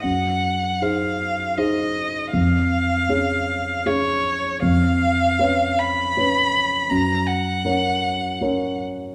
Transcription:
<<
  \new Staff \with { instrumentName = "Violin" } { \time 3/4 \key des \major \tempo 4 = 79 ges''4 f''4 ees''4 | f''2 des''4 | f''4. ces'''4. | bes''8 ges''2 r8 | }
  \new Staff \with { instrumentName = "Grand piano" } { \time 3/4 \key des \major ges,4 <ees' aes' c''>4 <ees' aes' c''>4 | f,4 <des' aes' des''>4 <des' aes' des''>4 | f,4 <des' ces'' des''>4 <des' ces'' des''>4 | ges,4 <des' bes' des''>4 <des' bes' des''>4 | }
>>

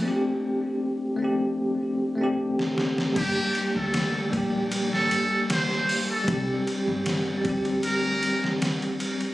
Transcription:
<<
  \new Staff \with { instrumentName = "Muted trumpet" } { \time 4/4 \key g \minor \tempo 4 = 77 r1 | g'8. a'8. r8. a'8. c''8. a'16~ | a'8 r4. bes'4 r4 | }
  \new Staff \with { instrumentName = "Tine electric piano" } { \time 4/4 \key g \minor <a c' d' g'>4. <a c' d' g'>4~ <a c' d' g'>16 <a c' d' g'>4~ <a c' d' g'>16 | <g bes d' g'>4. <g bes d' g'>2~ <g bes d' g'>8 | <g c' d' g'>4. <g c' d' g'>2~ <g c' d' g'>8 | }
  \new Staff \with { instrumentName = "Upright bass" } { \clef bass \time 4/4 \key g \minor r1 | g,,16 r8 d,8. bes,,4 g,,16 r4 r16 | c,16 r8 g,,8. d,4 r4. | }
  \new DrumStaff \with { instrumentName = "Drums" } \drummode { \time 4/4 r4 r4 r4 r16 sn16 sn16 sn16 | <cymc bd cymr>8 cymr8 <cymr sn>8 <bd cymr>8 cymr16 sn16 cymr8 <cymr sn>16 sn16 hho8 | <bd cymr>8 cymr8 <cymr sn>8 <bd cymr>16 cymr16 cymr8 cymr16 sn16 <cymr sn>16 cymr16 cymr16 cymr16 | }
>>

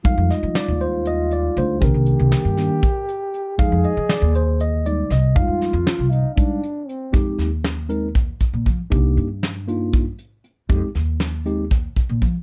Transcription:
<<
  \new Staff \with { instrumentName = "Trombone" } { \time 7/8 \key f \dorian \tempo 4 = 118 f'2.~ f'8 | g'2.~ g'8 | aes'2. r8 | f'4. ees'8 d'4 c'8 |
r2. r8 | r2. r8 | r2. r8 | }
  \new Staff \with { instrumentName = "Tine electric piano" } { \time 7/8 \key f \dorian f''8 ees''8 d''8 c''8 ees''8 d''8 c''8 | bes'2~ bes'8 r4 | f''8 ees''8 d''8 c''8 ees''8 d''8 ees''8 | f''2~ f''8 r4 |
<aes c' ees' g'>8 r4 <aes c' ees' bes'>8 r4. | <bes d' ees' g'>8 r4 <bes d' ees' f'>8 r4. | <aes c' ees' g'>8 r4 <aes c' ees' g'>8 r4. | }
  \new Staff \with { instrumentName = "Tine electric piano" } { \clef bass \time 7/8 \key f \dorian <g aes ees'>2.~ <g aes ees'>8 | <ees bes d'>4. <ees bes d'>8 r4. | <f aes ees'>8 r2 <g aes ees'>8 r8 | <g aes ees'>8 r4. <g aes ees'>8 r4 |
r2. r8 | r2. r8 | r2. r8 | }
  \new Staff \with { instrumentName = "Upright bass" } { \clef bass \time 7/8 \key f \dorian f,16 f,16 r16 f16 r16 ees,4.~ ees,16 d,8 | c,16 c,8 c,16 r16 g,8 r4. r16 | f,16 f,16 r16 f16 r16 ees,4.~ ees,16 c,8 | f,16 f,8 f,16 r16 c,8 r4. r16 |
f,16 r16 ees,2 r16 bes,16 f16 r16 | c,8 g,2 r4 | f,16 r16 ees,2 r16 bes,16 f16 r16 | }
  \new DrumStaff \with { instrumentName = "Drums" } \drummode { \time 7/8 <hh bd>8 <hh sn>8 <hh sn>8 hh8 hh8 hh8 hh8 | <hh bd>8 hh8 <hh sn>8 <hh sn>8 <hh bd>8 hh8 hh8 | <hh bd>8 hh8 <hh sn>8 hh8 hh8 hh8 <hh sn>8 | <hh bd>8 <hh sn>8 <hh sn>8 hh8 <hh bd>8 hh8 hh8 |
<hh bd>8 <hh sn>8 <hh sn>8 hh8 <hh bd>8 <hh bd>8 <hh bd>8 | <hh bd>8 hh8 <hh sn>8 hh8 <hh bd>8 hh8 hh8 | <hh bd>8 <hh sn>8 <hh sn>8 hh8 <hh bd sn>8 <hh bd>8 <hh bd>8 | }
>>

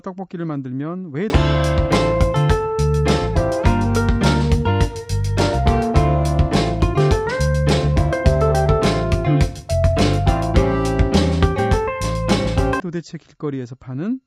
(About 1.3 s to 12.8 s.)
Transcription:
<<
  \new Staff \with { instrumentName = "Electric slide guitar" } { \time 4/4 \key d \minor \tempo 4 = 104 r4 c''4 a'4. g'8 | c''8 bes'2. r8 | r4. f'16 g'16 a'16 c''4. c''16~ | c''16 a'16 g'16 a'16 f'4 r2 |
r4. g'16 g'16 a'16 bis'4. bis'16 | }
  \new Staff \with { instrumentName = "Tine electric piano" } { \time 4/4 \key d \minor << { r1 | r2. d''16 f''8. | r1 | r2 r8 e''8 f''8 g''8 |
r1 | } \\ { <e' f' c''>4. r2 <e' f' c''>8 | <bes f' bes'>4. r2 <bes f' a'>8 | <c' e' f'>4. r2 <c' e' f'>8 | <c' g' e''>4. r2 <c' e' f'>8 |
<bis cis' g'>4. r2 <bis cis' g'>8 | } >> }
  \new Staff \with { instrumentName = "Horn section" } { \time 4/4 \key d \minor <c' d'>4 r2 r8 <c' d' g'>16 r16 | <bes f' g'>4 r2 r8 <bes f' g'>16 r16 | <c' d'>4 r2 r8 <c' d' e'>16 r16 | <c' d'>4 r2 r8 <c' d' f'>16 r16 |
<e' g'>4 r2 r8 <bis cis' g'>16 r16 | }
  \new Staff \with { instrumentName = "Clean electric guitar" } { \time 4/4 \key d \minor <d c' f' a'>16 r8. <d c' f' a'>16 r8 <c' f' a'>16 r4 <d c' f' a'>16 r8. | <g d' f' bes'>16 r8. <g d' f' bes'>16 r8 <d' f' bes'>16 r4 <g d' f' bes'>16 r8. | <d a c' f'>16 r8. <d a c' f'>16 r8 <a c' f'>16 r4 <d a c' f'>16 r8. | r4 <d a c' f'>16 r8 <a c' f'>16 r4 <d a c' f'>16 r8. |
<a, g bis cis'>16 r8. <a, g bis cis'>16 r8 <g bis cis'>16 r4 <a, g bis cis'>16 r8. | }
  \new Staff \with { instrumentName = "Fingered electric bass" } { \clef bass \time 4/4 \key d \minor d,4 a,,8. d16 r8 d,8. a,,8 r16 | g,,4 d,8. g,16 r8 g,,8. c,8 r16 | d,4 a,,8. d16 r8 d,8. d,8 r16 | d,4 a,,8. d16 r8 f,,8 g,,8 a,,8 |
a,,4 e,8. a,16 r8 a,,8. a,,8 r16 | }
  \new DrumStaff \with { instrumentName = "Drums" } \drummode { \time 4/4 <cymc bd>8 hh16 bd16 <hh sn>8 <hh bd>16 hh16 <hh bd>8 hh16 hh16 <hh sn>8 <hh bd>16 hh16 | <hh bd>16 hh16 hh16 bd16 <hh sn>16 sn16 <hh bd>8 <hh bd>16 hh16 hh16 hh16 <hh sn>16 hh16 <hh bd>16 hh16 | <hh bd>8 hh16 bd16 <hh sn>8 <hh bd>16 <hh sn>16 <hh bd>16 sn16 hh16 hh16 <hh sn>8 <hh bd>16 hh16 | <hh bd>16 hh16 hh16 bd16 <hh sn>8 <hh bd>8 <hh bd>16 hh16 hh16 <hh bd>16 <hh sn>16 hh16 <hh bd>16 hh16 |
<hh bd>8 hh16 bd16 <hh sn>16 sn16 <hh bd>16 hh16 <hh bd>8 <hh sn>16 hh16 <hh sn>16 sn16 <hh bd>16 hh16 | }
>>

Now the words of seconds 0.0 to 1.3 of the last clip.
떡볶이를 만들면 왜